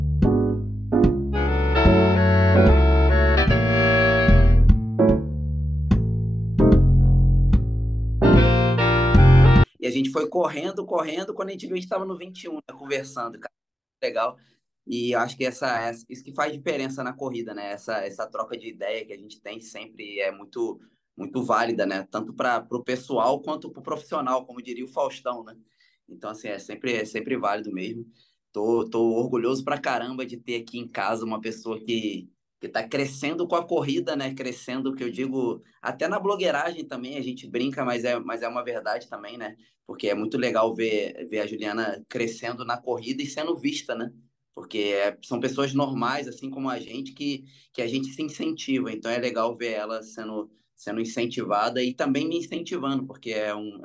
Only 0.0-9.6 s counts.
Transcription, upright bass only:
0, 0, Header, 1, 2, 480
1, 0, Start_track
1, 0, Tempo, 405405
1, 278, Time_signature, 4, 2, 24, 8
1, 11411, End_track
2, 0, Start_track
2, 0, Title_t, "Upright bass"
2, 0, Program_c, 0, 32
2, 0, Note_on_c, 0, 38, 77
2, 221, Note_off_c, 0, 38, 0
2, 262, Note_on_c, 0, 32, 67
2, 1183, Note_off_c, 0, 32, 0
2, 1227, Note_on_c, 0, 37, 75
2, 2146, Note_off_c, 0, 37, 0
2, 2191, Note_on_c, 0, 42, 69
2, 3108, Note_off_c, 0, 42, 0
2, 3152, Note_on_c, 0, 37, 75
2, 4069, Note_off_c, 0, 37, 0
2, 4112, Note_on_c, 0, 33, 69
2, 5028, Note_off_c, 0, 33, 0
2, 5070, Note_on_c, 0, 28, 81
2, 5521, Note_off_c, 0, 28, 0
2, 5553, Note_on_c, 0, 45, 79
2, 6003, Note_off_c, 0, 45, 0
2, 6023, Note_on_c, 0, 38, 70
2, 6944, Note_off_c, 0, 38, 0
2, 6996, Note_on_c, 0, 33, 82
2, 7752, Note_off_c, 0, 33, 0
2, 7796, Note_on_c, 0, 28, 63
2, 7945, Note_off_c, 0, 28, 0
2, 7954, Note_on_c, 0, 29, 75
2, 8869, Note_off_c, 0, 29, 0
2, 8916, Note_on_c, 0, 33, 78
2, 9829, Note_off_c, 0, 33, 0
2, 9864, Note_on_c, 0, 34, 70
2, 10782, Note_off_c, 0, 34, 0
2, 10825, Note_on_c, 0, 29, 79
2, 11276, Note_off_c, 0, 29, 0
2, 11313, Note_on_c, 0, 29, 78
2, 11411, Note_off_c, 0, 29, 0
2, 11411, End_track
0, 0, End_of_file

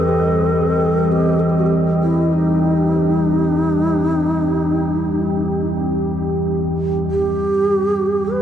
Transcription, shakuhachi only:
0, 0, Header, 1, 2, 480
1, 0, Start_track
1, 0, Tempo, 1200000
1, 927, Time_signature, 4, 2, 24, 8
1, 3368, End_track
2, 0, Start_track
2, 0, Title_t, "Shakuhachi"
2, 0, Program_c, 0, 77
2, 0, Note_on_c, 0, 69, 93
2, 448, Note_on_c, 0, 67, 87
2, 454, Note_off_c, 0, 69, 0
2, 558, Note_on_c, 0, 69, 71
2, 564, Note_off_c, 0, 67, 0
2, 598, Note_on_c, 0, 67, 73
2, 604, Note_off_c, 0, 69, 0
2, 636, Note_on_c, 0, 66, 72
2, 642, Note_off_c, 0, 67, 0
2, 665, Note_on_c, 0, 67, 71
2, 671, Note_off_c, 0, 66, 0
2, 700, Note_off_c, 0, 67, 0
2, 810, Note_on_c, 0, 64, 72
2, 934, Note_on_c, 0, 63, 89
2, 940, Note_off_c, 0, 64, 0
2, 2370, Note_off_c, 0, 63, 0
2, 2843, Note_on_c, 0, 67, 97
2, 3329, Note_on_c, 0, 71, 100
2, 3335, Note_off_c, 0, 67, 0
2, 3368, Note_off_c, 0, 71, 0
2, 3368, End_track
0, 0, End_of_file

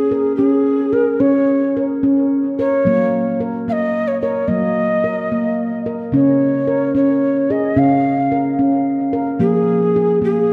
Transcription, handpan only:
0, 0, Header, 1, 2, 480
1, 0, Start_track
1, 0, Tempo, 546448
1, 1067, Time_signature, 6, 3, 24, 8
1, 9249, End_track
2, 0, Start_track
2, 0, Title_t, "Handpan"
2, 0, Program_c, 0, 114
2, 0, Note_on_c, 0, 61, 78
2, 100, Note_on_c, 0, 70, 72
2, 329, Note_off_c, 0, 61, 0
2, 340, Note_on_c, 0, 61, 74
2, 343, Note_off_c, 0, 70, 0
2, 815, Note_on_c, 0, 68, 76
2, 824, Note_off_c, 0, 61, 0
2, 1055, Note_on_c, 0, 61, 88
2, 1062, Note_off_c, 0, 68, 0
2, 1543, Note_off_c, 0, 61, 0
2, 1552, Note_on_c, 0, 70, 68
2, 1785, Note_on_c, 0, 61, 78
2, 1791, Note_off_c, 0, 70, 0
2, 2268, Note_off_c, 0, 61, 0
2, 2276, Note_on_c, 0, 70, 75
2, 2504, Note_on_c, 0, 54, 74
2, 2514, Note_off_c, 0, 70, 0
2, 2520, Note_on_c, 0, 58, 96
2, 2990, Note_on_c, 0, 70, 70
2, 2995, Note_off_c, 0, 58, 0
2, 3230, Note_off_c, 0, 70, 0
2, 3233, Note_on_c, 0, 58, 78
2, 3712, Note_off_c, 0, 58, 0
2, 3714, Note_on_c, 0, 70, 73
2, 3918, Note_off_c, 0, 54, 0
2, 3937, Note_on_c, 0, 58, 92
2, 3946, Note_on_c, 0, 54, 77
2, 3952, Note_off_c, 0, 70, 0
2, 4423, Note_off_c, 0, 58, 0
2, 4427, Note_on_c, 0, 70, 72
2, 4668, Note_off_c, 0, 70, 0
2, 4670, Note_on_c, 0, 58, 81
2, 5149, Note_on_c, 0, 70, 71
2, 5150, Note_off_c, 0, 58, 0
2, 5358, Note_off_c, 0, 54, 0
2, 5377, Note_on_c, 0, 49, 78
2, 5389, Note_off_c, 0, 70, 0
2, 5390, Note_on_c, 0, 61, 91
2, 5863, Note_on_c, 0, 70, 70
2, 5869, Note_off_c, 0, 61, 0
2, 6102, Note_on_c, 0, 61, 79
2, 6105, Note_off_c, 0, 70, 0
2, 6584, Note_off_c, 0, 61, 0
2, 6591, Note_on_c, 0, 68, 74
2, 6792, Note_off_c, 0, 49, 0
2, 6821, Note_on_c, 0, 61, 91
2, 6823, Note_on_c, 0, 49, 78
2, 6828, Note_off_c, 0, 68, 0
2, 7303, Note_off_c, 0, 61, 0
2, 7306, Note_on_c, 0, 70, 74
2, 7545, Note_off_c, 0, 70, 0
2, 7546, Note_on_c, 0, 61, 76
2, 8021, Note_on_c, 0, 70, 73
2, 8025, Note_off_c, 0, 61, 0
2, 8234, Note_off_c, 0, 49, 0
2, 8252, Note_on_c, 0, 53, 79
2, 8259, Note_on_c, 0, 58, 93
2, 8262, Note_off_c, 0, 70, 0
2, 8741, Note_off_c, 0, 58, 0
2, 8749, Note_on_c, 0, 68, 77
2, 8973, Note_on_c, 0, 58, 79
2, 8986, Note_off_c, 0, 68, 0
2, 9249, Note_off_c, 0, 53, 0
2, 9249, Note_off_c, 0, 58, 0
2, 9249, End_track
0, 0, End_of_file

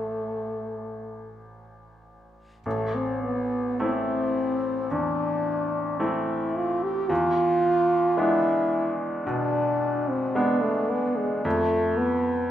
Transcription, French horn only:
0, 0, Header, 1, 2, 480
1, 0, Start_track
1, 0, Key_signature, 0, "minor"
1, 0, Tempo, 1229508
1, 1035, Time_signature, 4, 2, 24, 8
1, 1036, Tempo, 1138520
1, 1516, Tempo, 1102941
1, 2956, Tempo, 1086957
1, 5340, End_track
2, 0, Start_track
2, 0, Title_t, "French horn"
2, 0, Program_c, 0, 60
2, 0, Note_on_c, 0, 57, 42
2, 557, Note_off_c, 0, 57, 0
2, 1040, Note_on_c, 0, 57, 61
2, 1161, Note_on_c, 0, 60, 57
2, 1167, Note_off_c, 0, 57, 0
2, 1278, Note_off_c, 0, 60, 0
2, 1280, Note_on_c, 0, 59, 60
2, 1525, Note_on_c, 0, 60, 71
2, 1531, Note_off_c, 0, 59, 0
2, 2005, Note_on_c, 0, 62, 65
2, 2011, Note_off_c, 0, 60, 0
2, 2474, Note_off_c, 0, 62, 0
2, 2476, Note_on_c, 0, 64, 57
2, 2723, Note_on_c, 0, 65, 67
2, 2729, Note_off_c, 0, 64, 0
2, 2837, Note_on_c, 0, 67, 66
2, 2844, Note_off_c, 0, 65, 0
2, 2953, Note_on_c, 0, 65, 81
2, 2960, Note_off_c, 0, 67, 0
2, 3434, Note_on_c, 0, 64, 78
2, 3440, Note_off_c, 0, 65, 0
2, 3795, Note_off_c, 0, 64, 0
2, 3904, Note_on_c, 0, 62, 74
2, 4274, Note_on_c, 0, 60, 67
2, 4280, Note_off_c, 0, 62, 0
2, 4398, Note_on_c, 0, 59, 68
2, 4405, Note_off_c, 0, 60, 0
2, 4507, Note_on_c, 0, 57, 67
2, 4514, Note_off_c, 0, 59, 0
2, 4633, Note_on_c, 0, 59, 68
2, 4639, Note_off_c, 0, 57, 0
2, 4749, Note_on_c, 0, 56, 59
2, 4756, Note_off_c, 0, 59, 0
2, 4873, Note_off_c, 0, 56, 0
2, 4877, Note_on_c, 0, 57, 81
2, 5107, Note_on_c, 0, 59, 69
2, 5114, Note_off_c, 0, 57, 0
2, 5340, Note_off_c, 0, 59, 0
2, 5340, End_track
0, 0, End_of_file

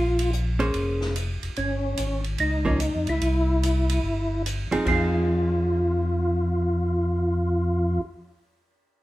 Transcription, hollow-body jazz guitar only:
0, 0, Header, 1, 2, 480
1, 0, Start_track
1, 0, Key_signature, -4, "minor"
1, 0, Tempo, 411805
1, 1829, Time_signature, 4, 2, 24, 8
1, 10520, End_track
2, 0, Start_track
2, 0, Title_t, "Hollow-body jazz guitar"
2, 0, Program_c, 0, 26
2, 689, Note_on_c, 0, 58, 55
2, 691, Note_on_c, 0, 61, 58
2, 695, Note_on_c, 0, 68, 58
2, 699, Note_on_c, 0, 72, 61
2, 1310, Note_off_c, 0, 58, 0
2, 1311, Note_off_c, 0, 61, 0
2, 1313, Note_off_c, 0, 68, 0
2, 1315, Note_off_c, 0, 72, 0
2, 3087, Note_on_c, 0, 53, 56
2, 3093, Note_on_c, 0, 58, 65
2, 3104, Note_on_c, 0, 61, 60
2, 3246, Note_off_c, 0, 53, 0
2, 3249, Note_off_c, 0, 58, 0
2, 3254, Note_off_c, 0, 61, 0
2, 5495, Note_on_c, 0, 53, 50
2, 5503, Note_on_c, 0, 60, 60
2, 5506, Note_on_c, 0, 68, 58
2, 5507, Note_on_c, 0, 63, 58
2, 5640, Note_off_c, 0, 53, 0
2, 5654, Note_off_c, 0, 60, 0
2, 5654, Note_on_c, 0, 53, 50
2, 5656, Note_off_c, 0, 68, 0
2, 5657, Note_off_c, 0, 63, 0
2, 5667, Note_on_c, 0, 60, 55
2, 5677, Note_on_c, 0, 63, 56
2, 5690, Note_on_c, 0, 68, 54
2, 9347, Note_off_c, 0, 53, 0
2, 9360, Note_off_c, 0, 60, 0
2, 9370, Note_off_c, 0, 63, 0
2, 9383, Note_off_c, 0, 68, 0
2, 10520, End_track
0, 0, End_of_file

